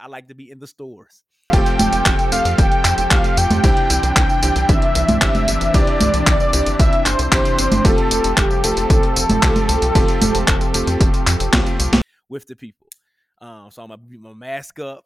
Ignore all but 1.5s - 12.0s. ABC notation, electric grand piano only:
X:1
M:4/4
L:1/8
Q:1/4=114
K:F
V:1 name="Electric grand piano"
[A,CFG]3 [A,CFG]3 [A,CFG]2 | [C,CDEG]3 [C,CDEG]3 [C,CDEG]2 | [C,CDEG]3 [C,CDEG]3 [C,CDEG]2 | [A,CFG]3 [A,CFG]3 [A,CFG]2 |
[A,CFG]3 [A,CFG]3 [A,CFG]2 |]